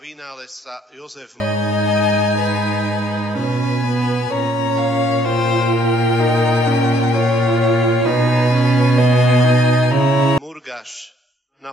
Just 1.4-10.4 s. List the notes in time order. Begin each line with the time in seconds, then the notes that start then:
Already playing: G#2 D#4
1.40 D#5 G#5
2.38 B4
3.35 B2 C#4 B4 G#5
3.84 B3
4.31 A#2 C#4 C#5 A#5
4.78 F5
5.25 F4 C5 G5
5.72 A#4
6.20 D#4
6.67 C#4
7.13 F4 C#5
7.60 C#5
8.05 B2 D#4 B4 G#5
8.52 C#4
8.98 B3 D#5
9.44 D#4
9.91 C#3 E4 C#5 A#5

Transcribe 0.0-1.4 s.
vynálezca Jozef